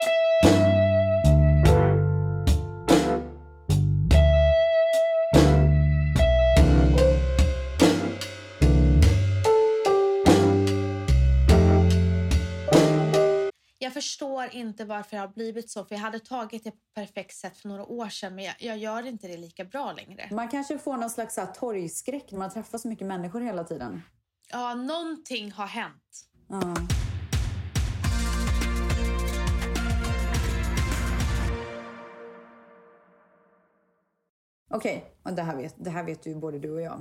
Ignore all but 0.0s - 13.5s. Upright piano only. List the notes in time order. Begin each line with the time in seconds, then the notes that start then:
Already playing: E4 A#4 D5
1.63 F4 A4 B4
6.56 D3 E3 A#3
6.94 B4 C5
8.61 D3 E3 A#3
9.45 A4
9.86 G4
10.27 G4
11.49 G3 A3
12.68 D#3 D5
12.72 G3 A3 G4 D#5
13.13 G4 D#5